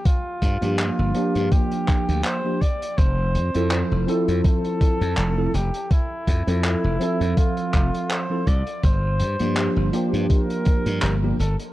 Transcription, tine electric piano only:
X:1
M:4/4
L:1/16
Q:"Swing 16ths" 1/4=82
K:F
V:1 name="Tine electric piano"
z3 [F,B,DG]3 [F,B,DG]6- [F,B,DG] [F,B,DG] z2 | z3 [F,CEA]3 [F,CEA]6- [F,CEA] [F,CEA] z2 | z3 [F,CEA]3 [F,CAe]6- [F,CAe] [F,CEA] z2 | z3 [F,B,DG]3 [F,B,DG]6- [F,B,DG] [F,B,DG] z2 |]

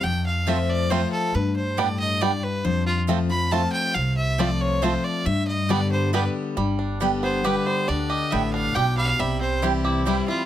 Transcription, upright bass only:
X:1
M:3/4
L:1/8
Q:1/4=138
K:Gmix
V:1 name="Upright bass" clef=bass
F,,6 | G,,6 | F,,6 | C,,6 |
G,,6 | G,,,6 | D,,2 A,,,2 B,,,2 | C,,6 |]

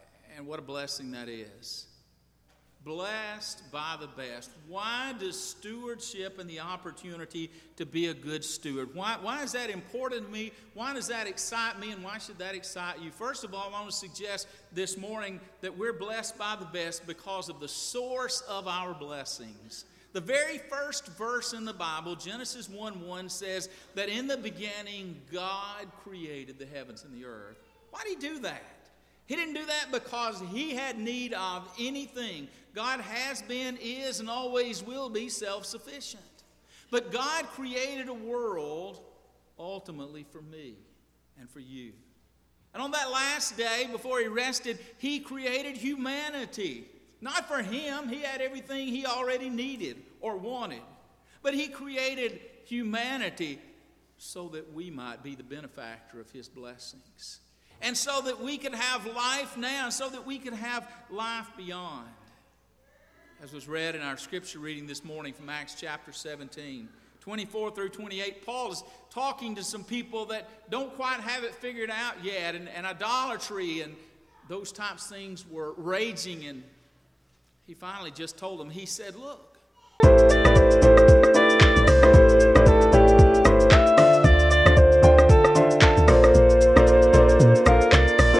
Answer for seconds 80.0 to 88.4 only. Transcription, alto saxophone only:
X:1
M:4/4
L:1/8
Q:"Swing 16ths" 1/4=114
K:Aphr
V:1 name="Alto saxophone"
c d c c2 d2 c- | c2 A G2 c e2 | d d c2 A z A c- | c4- c B d2 |]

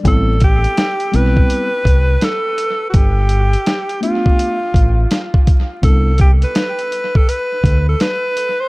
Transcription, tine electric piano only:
X:1
M:4/4
L:1/8
Q:"Swing 16ths" 1/4=83
K:Am
V:1 name="Tine electric piano"
[G,B,CE] z2 [G,B,CE] z4 | z3 [A,B,DF] z4 | [G,B,DE] z6 z |]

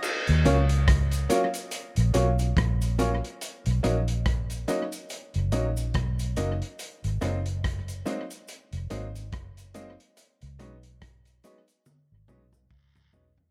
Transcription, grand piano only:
X:1
M:4/4
L:1/16
Q:"Swing 16ths" 1/4=71
K:Ebm
V:1 name="Grand piano"
z2 [G,B,DF] z3 [G,B,DF] z3 [G,B,DF] [DF] z2 [G,B,DF] z | z2 [^F,^A,D^D] z3 [F,A,_D^D] z3 [F,A,_D^D] [_D^D] z2 [F,A,_D^D] z | z2 [G,B,=CE] z3 [G,B,CE] z3 [G,B,CE] [CE] z2 [G,B,CE] z | z2 [G,A,CE] z3 [G,A,CE] z3 [G,A,CE] [CE] z2 [G,A,CE] z |]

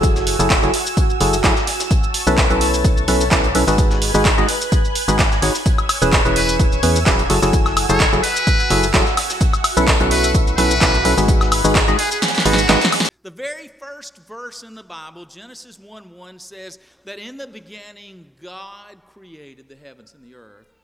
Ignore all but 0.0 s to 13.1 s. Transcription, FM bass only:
X:1
M:4/4
L:1/16
Q:"Swing 16ths" 1/4=128
K:F#dor
V:1 name="FM bass" clef=bass
F,,,3 F,,,2 F,,, z4 F,,,2 F,,, z3 | z3 B,,,2 B,,,4- B,,, B,,,2 B,,,2 B,,, G,,,- | G,,,3 G,,,2 G,,, z4 z G,,,3 G,,, z | z3 E,,,2 E,,,4- E,,, E,,2 E,,,2 F,,, F,,,- |
F,,,3 F,,,2 F,,, z4 F,,,2 F,,, z3 | z3 B,,,2 B,,,4- B,,, B,,,2 B,,,2 B,,, G,,,- | G,,,3 G,,,2 G,,, z4 G,,,2 G,,, z3 |]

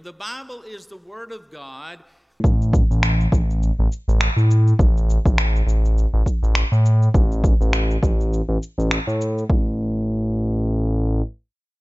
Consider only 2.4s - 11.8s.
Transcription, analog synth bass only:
X:1
M:4/4
L:1/16
Q:"Swing 16ths" 1/4=102
K:C
V:1 name="Analog synth bass" clef=bass
A,,,3 A,,,3 A,,,3 A,,, z A,,, z A,,3 | A,,,3 A,,,3 A,,,3 A,,, z A,,, z A,,3 | A,,,3 A,,,3 A,,,3 A,,, z A,,, z A,,3 | A,,,12 z4 |]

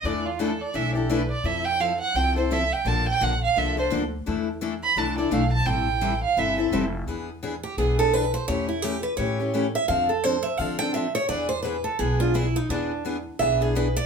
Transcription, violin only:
X:1
M:4/4
L:1/8
Q:"Swing" 1/4=171
K:Ephr
V:1 name="Violin"
d F A d e G B d | e g f ^f g c e g | a g ^f =f e c z2 | z3 b a d f a |
g3 f e2 z2 | z8 | z8 | z8 |
z8 | z8 |]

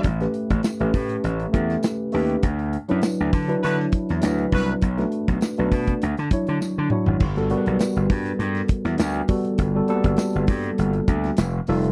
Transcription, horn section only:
X:1
M:4/4
L:1/16
Q:"Swing 16ths" 1/4=101
K:Glyd
V:1 name="Horn section"
z16 | z8 [B,EFB] z4 z [B,EFB]2 | z16 | z16 |
z16 |]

